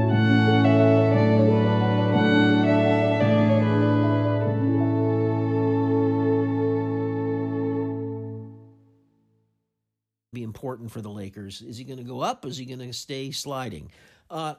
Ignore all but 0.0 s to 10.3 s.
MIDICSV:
0, 0, Header, 1, 6, 480
1, 0, Start_track
1, 0, Key_signature, 3, "major"
1, 0, Tempo, 511073
1, 106, Time_signature, 2, 2, 24, 8
1, 2503, Tempo, 542986
1, 2983, Tempo, 597015
1, 3463, Tempo, 645856
1, 8309, End_track
2, 0, Start_track
2, 0, Title_t, "Violin"
2, 0, Program_c, 0, 40
2, 109, Note_on_c, 0, 78, 72
2, 605, Note_on_c, 0, 76, 57
2, 619, Note_off_c, 0, 78, 0
2, 1060, Note_off_c, 0, 76, 0
2, 1066, Note_on_c, 0, 74, 53
2, 1292, Note_off_c, 0, 74, 0
2, 1298, Note_on_c, 0, 73, 57
2, 1347, Note_off_c, 0, 73, 0
2, 1413, Note_on_c, 0, 71, 60
2, 2000, Note_off_c, 0, 71, 0
2, 2009, Note_on_c, 0, 78, 72
2, 2489, Note_off_c, 0, 78, 0
2, 2495, Note_on_c, 0, 76, 71
2, 2976, Note_on_c, 0, 74, 61
2, 2989, Note_off_c, 0, 76, 0
2, 3211, Note_on_c, 0, 73, 53
2, 3223, Note_off_c, 0, 74, 0
2, 3323, Note_off_c, 0, 73, 0
2, 3327, Note_on_c, 0, 71, 52
2, 3933, Note_off_c, 0, 71, 0
2, 3955, Note_on_c, 0, 69, 38
2, 6428, Note_off_c, 0, 69, 0
2, 8309, End_track
3, 0, Start_track
3, 0, Title_t, "Grand piano"
3, 0, Program_c, 1, 0
3, 0, Control_c, 1, 64, 127
3, 0, Note_on_c, 1, 45, 66
3, 0, Note_on_c, 1, 61, 52
3, 0, Note_on_c, 1, 64, 52
3, 0, Note_on_c, 1, 76, 53
3, 115, Note_off_c, 1, 45, 0
3, 115, Note_on_c, 1, 45, 47
3, 124, Control_c, 1, 64, 0
3, 129, Note_off_c, 1, 64, 0
3, 130, Note_off_c, 1, 61, 0
3, 133, Note_off_c, 1, 76, 0
3, 279, Note_on_c, 1, 61, 33
3, 280, Control_c, 1, 64, 127
3, 442, Note_on_c, 1, 69, 41
3, 535, Note_off_c, 1, 61, 0
3, 606, Note_on_c, 1, 73, 36
3, 697, Note_off_c, 1, 69, 0
3, 751, Note_on_c, 1, 76, 39
3, 858, Note_off_c, 1, 73, 0
3, 918, Note_on_c, 1, 73, 40
3, 1009, Note_off_c, 1, 76, 0
3, 1050, Note_off_c, 1, 45, 0
3, 1072, Note_on_c, 1, 45, 43
3, 1075, Note_off_c, 1, 73, 0
3, 1092, Control_c, 1, 64, 0
3, 1211, Control_c, 1, 64, 127
3, 1223, Note_on_c, 1, 62, 37
3, 1382, Note_on_c, 1, 69, 42
3, 1478, Note_off_c, 1, 62, 0
3, 1548, Note_on_c, 1, 74, 39
3, 1636, Note_off_c, 1, 69, 0
3, 1699, Note_on_c, 1, 78, 47
3, 1798, Note_off_c, 1, 74, 0
3, 1855, Note_on_c, 1, 74, 38
3, 1953, Note_off_c, 1, 78, 0
3, 1989, Note_off_c, 1, 45, 0
3, 2016, Note_off_c, 1, 74, 0
3, 2017, Note_on_c, 1, 45, 52
3, 2038, Control_c, 1, 64, 0
3, 2179, Control_c, 1, 64, 127
3, 2181, Note_on_c, 1, 62, 36
3, 2345, Note_on_c, 1, 69, 44
3, 2439, Note_off_c, 1, 62, 0
3, 2510, Note_on_c, 1, 74, 39
3, 2598, Note_off_c, 1, 69, 0
3, 2661, Note_on_c, 1, 78, 43
3, 2757, Note_off_c, 1, 74, 0
3, 2816, Note_on_c, 1, 74, 41
3, 2917, Note_off_c, 1, 78, 0
3, 2954, Note_off_c, 1, 45, 0
3, 2982, Note_off_c, 1, 74, 0
3, 2989, Note_on_c, 1, 45, 47
3, 2998, Control_c, 1, 64, 0
3, 3138, Control_c, 1, 64, 127
3, 3146, Note_on_c, 1, 62, 34
3, 3303, Note_on_c, 1, 68, 38
3, 3400, Note_off_c, 1, 62, 0
3, 3466, Note_on_c, 1, 74, 34
3, 3561, Note_off_c, 1, 68, 0
3, 3633, Note_on_c, 1, 76, 34
3, 3723, Note_off_c, 1, 74, 0
3, 3793, Note_on_c, 1, 74, 32
3, 3891, Note_off_c, 1, 76, 0
3, 3925, Note_off_c, 1, 45, 0
3, 3947, Note_on_c, 1, 45, 28
3, 3952, Note_off_c, 1, 74, 0
3, 3968, Control_c, 1, 64, 0
3, 3999, Note_on_c, 1, 57, 30
3, 4050, Note_on_c, 1, 61, 30
3, 4102, Note_on_c, 1, 64, 31
3, 4115, Control_c, 1, 64, 127
3, 4155, Note_on_c, 1, 69, 27
3, 4206, Note_on_c, 1, 76, 33
3, 6357, Control_c, 1, 64, 0
3, 6840, Note_off_c, 1, 45, 0
3, 6892, Note_off_c, 1, 57, 0
3, 6943, Note_off_c, 1, 61, 0
3, 6995, Note_off_c, 1, 64, 0
3, 7048, Note_off_c, 1, 69, 0
3, 7074, Note_off_c, 1, 76, 0
3, 8309, End_track
4, 0, Start_track
4, 0, Title_t, "Violin"
4, 0, Program_c, 2, 40
4, 105, Note_on_c, 2, 69, 56
4, 1980, Note_off_c, 2, 69, 0
4, 2022, Note_on_c, 2, 69, 53
4, 2982, Note_on_c, 2, 68, 51
4, 2994, Note_off_c, 2, 69, 0
4, 3761, Note_off_c, 2, 68, 0
4, 3949, Note_on_c, 2, 69, 41
4, 6425, Note_off_c, 2, 69, 0
4, 8309, End_track
5, 0, Start_track
5, 0, Title_t, "Viola"
5, 0, Program_c, 3, 41
5, 108, Note_on_c, 3, 61, 50
5, 1075, Note_on_c, 3, 62, 50
5, 1090, Note_off_c, 3, 61, 0
5, 2972, Note_off_c, 3, 62, 0
5, 2978, Note_on_c, 3, 62, 47
5, 3745, Note_off_c, 3, 62, 0
5, 3947, Note_on_c, 3, 61, 38
5, 6424, Note_off_c, 3, 61, 0
5, 8309, End_track
6, 0, Start_track
6, 0, Title_t, "Cello"
6, 0, Program_c, 4, 42
6, 101, Note_on_c, 4, 52, 39
6, 1071, Note_on_c, 4, 54, 43
6, 1085, Note_off_c, 4, 52, 0
6, 2971, Note_off_c, 4, 54, 0
6, 2976, Note_on_c, 4, 52, 40
6, 3744, Note_off_c, 4, 52, 0
6, 3950, Note_on_c, 4, 52, 32
6, 6425, Note_off_c, 4, 52, 0
6, 8309, End_track
0, 0, End_of_file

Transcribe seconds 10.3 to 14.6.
be important for the Lakers. Is he going to go up? Is he going to stay sliding? Uh,